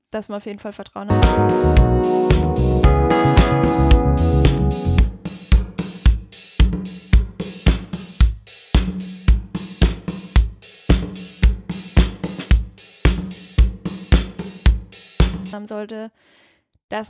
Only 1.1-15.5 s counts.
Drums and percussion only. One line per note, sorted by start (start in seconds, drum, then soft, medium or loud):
1.22 kick loud
1.22 snare loud
1.22 closed hi-hat medium
1.22 high conga medium
1.49 open hi-hat medium
1.49 muted conga medium
1.77 kick loud
1.77 closed hi-hat medium
1.77 muted conga soft
1.77 low conga medium
2.03 open hi-hat medium
2.30 kick loud
2.30 snare medium
2.30 closed hi-hat medium
2.30 high conga medium
2.43 high conga medium
2.56 open hi-hat medium
2.71 high conga medium
2.83 kick loud
2.83 closed hi-hat medium
2.83 muted conga medium
3.10 open hi-hat medium
3.10 muted conga medium
3.37 kick loud
3.37 snare loud
3.37 closed hi-hat medium
3.37 high conga medium
3.64 open hi-hat medium
3.64 muted conga medium
3.64 low conga medium
3.91 kick loud
3.91 closed hi-hat medium
3.91 muted conga soft
4.17 open hi-hat medium
4.45 kick loud
4.45 snare loud
4.45 closed hi-hat medium
4.45 high conga medium
4.57 high conga medium
4.71 open hi-hat medium
4.85 high conga medium
4.98 kick loud
4.98 closed hi-hat soft
4.98 muted conga soft
5.25 open hi-hat medium
5.25 muted conga soft
5.52 kick loud
5.52 closed hi-hat medium
5.52 high conga medium
5.78 open hi-hat medium
5.78 muted conga medium
6.06 kick loud
6.06 closed hi-hat medium
6.06 muted conga soft
6.32 open hi-hat medium
6.59 kick loud
6.59 closed hi-hat soft
6.59 high conga medium
6.73 high conga medium
6.85 open hi-hat medium
7.13 kick loud
7.13 closed hi-hat soft
7.13 muted conga medium
7.40 open hi-hat medium
7.40 muted conga medium
7.66 kick loud
7.66 snare loud
7.66 closed hi-hat medium
7.66 high conga medium
7.93 open hi-hat soft
7.93 muted conga medium
8.21 kick loud
8.21 closed hi-hat medium
8.47 open hi-hat medium
8.75 kick loud
8.75 snare medium
8.75 closed hi-hat soft
8.75 high conga medium
8.87 high conga medium
9.00 open hi-hat medium
9.28 kick loud
9.28 closed hi-hat medium
9.28 muted conga medium
9.55 open hi-hat medium
9.55 muted conga medium
9.81 kick loud
9.81 snare medium
9.81 closed hi-hat medium
9.81 high conga medium
10.08 open hi-hat medium
10.08 muted conga medium
10.36 kick loud
10.36 closed hi-hat medium
10.36 muted conga soft
10.62 open hi-hat medium
10.89 kick loud
10.89 snare loud
10.89 closed hi-hat medium
10.89 high conga medium
11.03 high conga medium
11.16 open hi-hat medium
11.42 kick medium
11.42 closed hi-hat medium
11.42 muted conga soft
11.69 open hi-hat medium
11.69 muted conga medium
11.97 kick loud
11.97 snare medium
11.97 closed hi-hat medium
11.97 high conga medium
12.24 open hi-hat medium
12.24 muted conga medium
12.38 snare soft
12.51 kick loud
12.51 closed hi-hat medium
12.51 muted conga soft
12.78 open hi-hat medium
13.05 kick loud
13.05 snare loud
13.05 closed hi-hat medium
13.05 high conga medium
13.18 high conga medium
13.31 open hi-hat medium
13.58 kick loud
13.58 closed hi-hat medium
13.58 muted conga soft
13.85 open hi-hat medium
13.85 muted conga medium
14.12 kick loud
14.12 snare medium
14.12 closed hi-hat medium
14.12 high conga medium
14.39 open hi-hat medium
14.39 muted conga medium
14.66 kick loud
14.66 closed hi-hat medium
14.66 muted conga soft
14.92 open hi-hat medium
15.20 kick loud
15.20 snare loud
15.20 closed hi-hat medium
15.20 high conga medium
15.33 high conga medium
15.46 open hi-hat medium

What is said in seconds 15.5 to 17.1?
haben sollte, dass